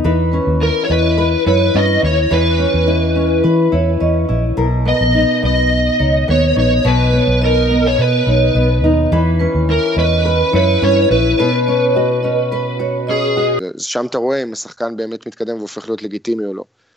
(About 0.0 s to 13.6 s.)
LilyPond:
<<
  \new Staff \with { instrumentName = "Vibraphone" } { \time 4/4 \key b \major \tempo 4 = 106 r8 b'16 r8. dis''8. r16 cis''16 r16 b'8. r16 | b'8 cis''8 dis''8 dis''16 r16 b'8 cis''16 r16 dis''8. r16 | r8 b'16 r8. dis''8. r16 cis''16 r16 b'8. r16 | b'8 cis''8 dis''8 dis''16 r16 b'8 cis''16 r16 dis''8. r16 |
r8 b'16 r8. dis''8. r16 cis''16 r16 b'8. r16 | b'8 cis''8 dis''8 dis''16 r16 b'8 cis''16 r16 dis''8. r16 | }
  \new Staff \with { instrumentName = "Electric slide guitar" } { \time 4/4 \key b \major r4 ais'16. cis''32 b'4 b'8 dis''8 cis''8 | b'2 r2 | r8 dis''4 dis''4. cis''8 cis''8 | b'4 ais'8. cis''16 b'4. r8 |
r4 ais'8 b'4 b'8 cis''8 b'8~ | b'2~ b'8 r8 gis'4 | }
  \new Staff \with { instrumentName = "Nylon-string guitar" } { \time 4/4 \key b \major <e b'>8 cis'8 e'8 cis'8 b'8 e'8 cis'8 e'8 | <e b'>8 cis'8 e'8 cis'8 b'8 e'8 cis'8 e'8 | <b, ais'>8 b8 dis'8 b4 dis'8 b8 dis'8 | b,8 b8 dis'8 b4 dis'8 b8 dis'8 |
<e b'>8 cis'8 e'8 cis'8 b'8 e'8 cis'8 e'8 | <b, b'>8 cis'8 fis'8 cis'8 b'8 fis'8 cis'8 fis'8 | }
  \new Staff \with { instrumentName = "Fingered electric bass" } { \clef bass \time 4/4 \key b \major e,8. dis,8 r16 e,4 fis,8 g,8 dis,8 | e,8. e,4~ e,16 e8 e,8 e,8 ais,,8 | b,,8. ais,,8 r16 b,,4 cis,8 dis,8 ais,,8 | b,,8. b,,4~ b,,16 b,8 b,,8 b,,8 dis,8 |
e,8. dis,8 r16 e,4 fis,8 g,8 ais,,8 | r1 | }
>>